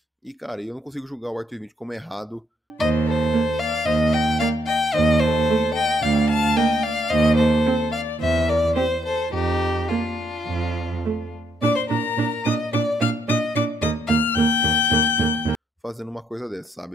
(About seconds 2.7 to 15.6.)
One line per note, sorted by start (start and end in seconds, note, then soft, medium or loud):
2.80 3.25 D#2 medium
2.80 3.08 C5 medium
2.80 2.88 D#5 loud
3.07 3.60 A4 medium
3.07 3.60 C5 medium
3.33 3.41 A#3 medium
3.59 3.86 D5 medium
3.59 3.87 F5 loud
3.86 4.31 D#2 medium
3.86 3.95 C5 medium
3.86 4.15 D#5 medium
4.13 4.21 D#5 medium
4.13 4.39 G5 loud
4.39 4.49 A#3 medium
4.39 4.48 D5 medium
4.39 4.47 F5 loud
4.66 4.75 D#5 medium
4.66 4.95 G5 loud
4.93 5.40 D#2 medium
4.93 5.02 C5 medium
4.93 5.21 D#5 loud
5.19 5.77 A4 medium
5.19 5.73 C5 loud
5.50 5.58 A3 medium
5.74 6.01 D#5 medium
5.74 6.04 G5 loud
6.02 6.48 D2 medium
6.02 6.30 D5 medium
6.02 6.29 F5 loud
6.28 6.59 F5 medium
6.28 6.58 A5 loud
6.56 6.65 A#3 medium
6.56 6.84 D#5 medium
6.56 6.84 G5 loud
6.83 7.11 D5 medium
6.83 7.11 F5 loud
7.10 7.57 D#2 medium
7.10 7.39 C5 medium
7.10 7.36 D#5 loud
7.36 7.93 A4 medium
7.36 7.91 C5 medium
7.66 7.74 C4 medium
7.92 8.20 D5 medium
7.92 8.00 F5 medium
8.20 8.67 E2 medium
8.20 8.47 C5 medium
8.20 8.50 E5 medium
8.47 8.55 A#4 medium
8.47 8.75 D5 medium
8.75 8.83 C4 medium
8.75 8.84 G4 medium
8.75 9.03 C5 medium
9.04 9.32 A4 medium
9.04 9.32 C5 medium
9.32 9.81 F2 medium
9.32 9.90 D#4 medium
9.32 9.90 G4 medium
9.88 9.98 A#3 medium
9.88 11.33 D4 medium
9.88 11.33 F4 medium
10.47 10.95 F2 medium
11.05 11.13 A3 medium
11.61 11.70 A#2 medium
11.61 11.71 D4 medium
11.61 11.76 D5 medium
11.61 11.75 D6 medium
11.75 11.89 C5 medium
11.75 11.82 C6 medium
11.89 11.98 A#2 medium
11.89 11.98 D4 medium
11.89 12.47 A#4 medium
11.89 12.44 A#5 medium
12.17 12.25 A#2 medium
12.17 12.26 D4 medium
12.45 12.54 A#2 medium
12.45 12.54 D4 medium
12.45 12.73 D#5 medium
12.45 12.53 D#6 medium
12.73 12.81 A#2 medium
12.73 12.81 D4 medium
12.73 13.00 D5 medium
12.73 12.81 D6 medium
13.00 13.09 A#2 medium
13.00 13.08 D4 medium
13.00 13.08 F5 medium
13.00 13.09 F6 medium
13.28 13.37 A#2 medium
13.28 13.36 D4 medium
13.28 13.55 D#5 medium
13.28 13.37 D#6 loud
13.56 13.64 A#2 medium
13.56 13.64 D4 medium
13.56 13.64 D5 medium
13.56 13.64 D6 loud
13.81 13.90 D#2 medium
13.81 13.91 A#3 medium
13.81 13.89 D#5 medium
13.81 13.90 D#6 medium
14.07 14.17 D#2 medium
14.07 14.17 A#3 medium
14.07 14.15 F5 medium
14.07 14.36 F6 loud
14.35 14.44 D#2 medium
14.35 14.46 A#3 medium
14.35 15.55 G5 medium
14.35 15.55 G6 loud
14.64 14.72 D#2 medium
14.64 14.72 A#3 medium
14.91 14.99 D#2 medium
14.91 15.01 A#3 medium
15.19 15.27 D#2 medium
15.19 15.28 A#3 medium
15.46 15.54 D#2 medium
15.46 15.55 A#3 medium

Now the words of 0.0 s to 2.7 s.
e, cara, eu não consigo julgar o Arthur Smith como errado